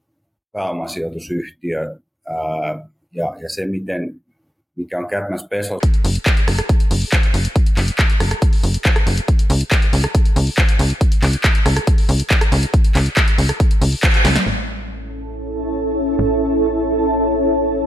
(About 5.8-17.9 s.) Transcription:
<<
  \new Staff \with { instrumentName = "Ambient pad" } { \time 4/4 \key a \lydian \tempo 4 = 139 r1 | r1 | r1 | r1 |
r1 | <cis' e' a'>1~ | <cis' e' a'>1 | }
  \new Staff \with { instrumentName = "Analog synth bass" } { \clef bass \time 4/4 \key a \lydian r8 fis,,8 r8 fis,,8 r8 fis,,8 r8 fis,,8 | r8 fis,,8 r8 fis,,8 r8 fis,,8 r8 fis,,8 | r8 cis,8 r8 cis,8 r8 cis,8 r8 cis,8 | r8 cis,8 r8 cis,8 r8 cis,8 r8 cis,8 |
r8 cis,8 r8 cis,8 r8 cis,8 r8 cis,8 | a,,1 | a,,1 | }
  \new DrumStaff \with { instrumentName = "Drums" } \drummode { \time 4/4 <hh bd>16 hh16 hho16 hh16 <hc hh bd>16 hh16 <hho ss>16 <hh ss>16 <hh bd>16 hh16 hho16 hho16 <hc hh bd>16 hh16 hho16 hh16 | <hh bd>16 hh16 <hc hho>16 hh16 <hc hh bd>16 hh16 <hho ss>16 <hh ss>16 <hh bd>16 hho16 hho16 hh16 <hc hh bd>16 <hh ss>16 hho16 hh16 | <hh bd>16 hh16 hho16 hh16 <hc hh bd>16 hh16 hho16 <hh ss>16 <hh bd>16 hh16 hho16 hho16 <hc hh bd>16 hh16 hho16 hh16 | <hh bd>16 hh16 <hc hho>16 hh16 <hc hh bd>16 hh16 <hho ss>16 <hh ss>16 <hh bd>16 hho16 hho16 hh16 <hc hh bd>16 <hh ss>16 hho16 hh16 |
<hh bd>16 hh16 <hc hho>16 hh16 <hc hh bd>16 hh16 hho16 <hh ss>16 <hh bd>16 hh16 hho16 hho16 <hc hh bd>16 hh16 <hho sn>16 <hh sn>16 | r4 r4 r4 r4 | r4 r4 r4 r4 | }
>>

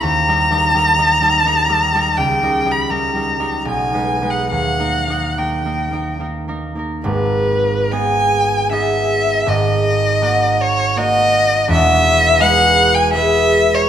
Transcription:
<<
  \new Staff \with { instrumentName = "Violin" } { \time 3/4 \key gis \minor \tempo 4 = 79 ais''2. | g''8. b''16 ais''4 gis''8. fis''16 | fis''4 g''4 r4 | b'4 gis''4 e''4 |
dis''4. cis''8 dis''4 | e''4 fis''8. gis''16 e''8. cis''16 | }
  \new Staff \with { instrumentName = "Harp" } { \time 3/4 \key gis \minor \tuplet 3/2 { <dis, ais ais'>8 <g dis' ais'>8 <g dis' ais'>8 <g dis' ais'>8 <g dis' ais'>8 <g dis' ais'>8 <g dis' ais'>8 <g dis' ais'>8 <g dis' ais'>8 } | \tuplet 3/2 { cis,8 <g dis' ais'>8 <g dis' ais'>8 <g dis' ais'>8 <g dis' ais'>8 <g dis' ais'>8 b,,8 <gis dis' b'>8 <gis dis' b'>8 } | \tuplet 3/2 { dis,8 <ais dis' ais'>8 <ais dis' ais'>8 <ais dis' ais'>8 <ais dis' ais'>8 <ais dis' ais'>8 <ais dis' ais'>8 <ais dis' ais'>8 <ais dis' ais'>8 } | <gis,, gis,>4 <b dis' gis'>4 <b dis' gis'>4 |
<gis,, gis,>4 <ais fis' ais'>4 <ais fis' ais'>4 | <e,, e,>4 <gis gis' b'>4 <gis gis' b'>4 | }
>>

